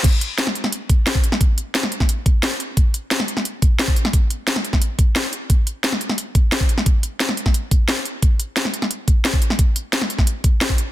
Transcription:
\new DrumStaff \with { instrumentName = "Drums" } \drummode { \time 4/4 \tempo 4 = 176 <cymc hh bd>8 hh8 <hh sn>16 sn16 hh16 sn16 hh8 <hh bd>8 <hh sn>16 bd16 hh16 sn16 | <hh bd>8 hh8 <hh sn>16 sn16 hh16 <bd sn>16 hh8 <hh bd>8 <hh sn>8 hh8 | <hh bd>8 hh8 <hh sn>16 sn16 hh16 sn16 hh8 <hh bd>8 <hh sn>16 bd16 hh16 sn16 | <hh bd>8 hh8 <hh sn>16 sn16 hh16 <bd sn>16 hh8 <hh bd>8 <hh sn>8 hh8 |
<hh bd>8 hh8 <hh sn>16 sn16 hh16 sn16 hh8 <hh bd>8 <hh sn>16 bd16 hh16 sn16 | <hh bd>8 hh8 <hh sn>16 sn16 hh16 <bd sn>16 hh8 <hh bd>8 <hh sn>8 hh8 | <hh bd>8 hh8 <hh sn>16 sn16 hh16 sn16 hh8 <hh bd>8 <hh sn>16 bd16 hh16 sn16 | <hh bd>8 hh8 <hh sn>16 sn16 hh16 <bd sn>16 hh8 <hh bd>8 <hh sn>16 bd16 hh8 | }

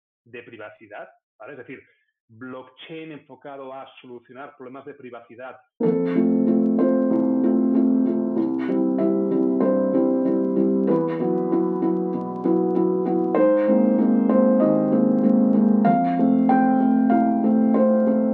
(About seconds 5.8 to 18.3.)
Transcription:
<<
  \new Staff \with { instrumentName = "Felt piano" } { \time 4/4 \key f \minor \tempo 4 = 96 a'4. c''2 r8 | r4 e''4 c''2 | b'2.~ b'8 r8 | c''4. c''8 ees''2 |
f''4 g''4 f''4 c''4 | }
  \new Staff \with { instrumentName = "Felt piano" } { \time 4/4 \key f \minor f,8 <a c' f'>8 <a c' f'>8 <a c' f'>8 c,8 <a c' f'>8 <a c' f'>8 <a c' f'>8 | c,8 <g c' e'>8 <g c' e'>8 <g c' e'>8 g,8 <g c' e'>8 <g c' e'>8 <g c' e'>8 | e,8 <fis b e'>8 <fis b e'>8 <fis b e'>8 b,8 <fis b e'>8 <fis b e'>8 <fis b e'>8 | aes,8 <aes bes c'>8 <aes bes c'>8 <aes bes c'>8 ees,8 <aes bes c'>8 <aes bes c'>8 <aes bes c'>8 |
f,8 <a c'>8 <a c'>8 <a c'>8 c,8 <a c'>8 <a c'>8 <a c'>8 | }
>>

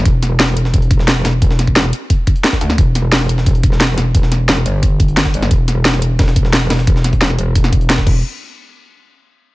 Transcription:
<<
  \new Staff \with { instrumentName = "Wobble bass" } { \clef bass \time 4/4 \key e \minor \tempo 4 = 176 e,,1 | e,,4. r2 d,8 | e,,1 | e,,4. g,,2~ g,,8 |
e,,1 | e,,4. e,,2 e,,8 | r1 | }
  \new DrumStaff \with { instrumentName = "Drums" } \drummode { \time 4/4 <hh bd>8 <hh sn>8 <hh hho sn>16 sn16 hh16 sn16 <hh bd>16 hh16 <hh bd>16 sn16 <hh sn>16 hh16 <hh hho sn>8 | <hh bd>16 sn16 <hh sn>16 bd16 <hh sn>16 sn16 hh8 <hh bd>8 <hh bd>16 hh16 <hh hho sn>16 <bd sn>16 hh16 sn16 | <hh bd>8 <hh sn>8 <hh hho sn>16 sn16 hh16 sn16 <hh bd>16 hh16 <hh bd>16 sn16 <hh sn>16 hh16 <hh sn>8 | <hh bd>16 sn16 <hh sn>8 <hh sn>16 sn16 hh8 <hh bd>8 <hh bd>16 hh16 <hh sn>16 <bd sn>16 hh16 <hh sn>16 |
<hh bd>8 <hh sn>8 <hh hho sn>16 sn16 hh8 <hh hho bd sn>16 sn16 <hh bd>16 sn16 <hh sn>16 hh16 <hh hho sn>16 sn16 | <hh bd>16 sn16 <hh sn>16 <hh bd>16 <hh sn>16 sn16 hh8 <hh bd>16 sn16 <hh bd>16 hh16 <hh sn>16 <bd sn>16 <cymc bd>8 | r4 r4 r4 r4 | }
>>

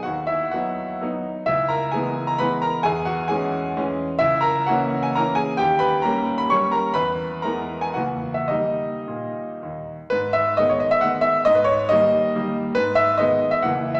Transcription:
<<
  \new Staff \with { instrumentName = "Grand piano" } { \time 3/4 \key cis \dorian \tempo 4 = 132 <fis' fis''>8 <e' e''>8 <fis' fis''>4. r8 | <e' e''>8 <ais' ais''>8 <gis' gis''>8. ais''16 <b' b''>8 <ais' ais''>8 | <gis' gis''>8 <fis' fis''>8 <gis' gis''>4. r8 | \key gis \minor <e' e''>8 <ais' ais''>8 <fis' fis''>8. gis''16 <ais' ais''>8 <gis' gis''>8 |
<g' g''>8 <b' b''>8 <ais' ais''>8. b''16 <cis'' cis'''>8 <ais' ais''>8 | <b' b''>4 <ais' ais''>8. gis''16 <fis' fis''>8. e''16 | <dis' dis''>2~ <dis' dis''>8 r8 | b'8 e''8 dis''16 cis''16 dis''16 e''16 fis''8 e''8 |
dis''16 b'16 cis''8 dis''4. r8 | b'8 e''8 dis''8. e''16 fis''8. e''16 | }
  \new Staff \with { instrumentName = "Grand piano" } { \clef bass \time 3/4 \key cis \dorian dis,4 <fis b dis'>4 <fis b dis'>4 | cis,4 <e gis b>4 <e gis b>4 | e,4 <e gis cis'>4 <e gis cis'>4 | \key gis \minor cis,4 <e ais cis'>4 <e ais cis'>4 |
dis,4 <g ais cis'>4 <g ais cis'>4 | e,4 <e gis b>4 <cis, e ais>4 | <dis g ais>4 ais,4 dis,4 | gis,4 <dis gis b>4 <dis gis b>4 |
gis,4 <dis g ais>4 <dis g ais>4 | gis,4 <dis gis b>4 <cis, e ais e'>4 | }
>>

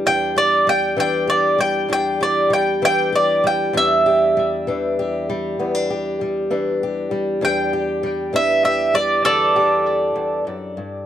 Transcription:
<<
  \new Staff \with { instrumentName = "Mandolin" } { \time 12/8 \key e \minor \tempo 4. = 65 g''8 d''8 g''8 g''8 d''8 g''8 g''8 d''8 g''8 g''8 d''8 g''8 | e''2. r2. | g''4. e''8 e''8 d''8 <a' d''>2 r4 | }
  \new Staff \with { instrumentName = "Steel-string acoustic guitar" } { \clef bass \time 12/8 \key e \minor << { <g d'>8 g'8 g8 d'8 g'8 g8 d'8 g'8 g8 d'8 g'8 g8 | d'8 g'8 g8 d'8 g'8 g8 b16 d'16 g'8 g8 d'8 g'8 g8 | d'8 g'8 g8 d'8 g'8 g8 d'8 g'2~ g'8 | } \\ { e,4. e4. e,4. e4. | e,4. e4. e,4. e4. | e,4. e4. e,4. e,8 fis,8 g,8 | } >> }
>>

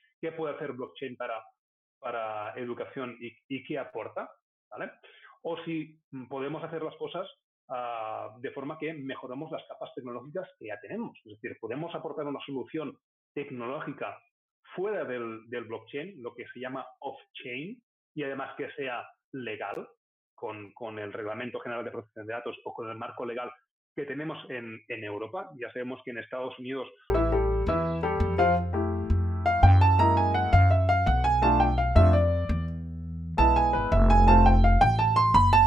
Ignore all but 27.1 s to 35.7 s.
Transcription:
<<
  \new Staff \with { instrumentName = "Upright piano" } { \time 4/4 \key f \lydian \tempo 4 = 168 << { <e e' e''>8 <g g' a'>4 <e e' e''>4 <g g' a'>4 <f f' f''>8 | r2 r8 f''8 g''8 a''8 | ais''8 gis''8 fis''8 f''8 e''8 f''8 fis''8 gis''8 | a''8 g''8 f''8 e''8 d''4. r8 |
r4. a''8 gis''8 b'8 e''8 gis''8 | a''8 g''8 f''8 g''8 a''8 c'''8 b''8 a''8 | } \\ { r1 | r8 <a e' g'>2.~ <a e' g'>8 | <gis ais e'>4. r2 r8 | <a d' f'>8 r4 <a d' f'>8 r2 |
r4. <gis b e'>2~ <gis b e'>8 | <a c' f'>8 r2. r8 | } >> }
  \new Staff \with { instrumentName = "Upright bass" } { \clef bass \time 4/4 \key f \lydian a,,4. e,4. f,4~ | f,4. f,4. fis,4~ | fis,4. fis,4. b,,4~ | b,,4. f,4. e,4~ |
e,4. b,,4 gis,,8 f,,4~ | f,,4. a,,4. fis,,4 | }
>>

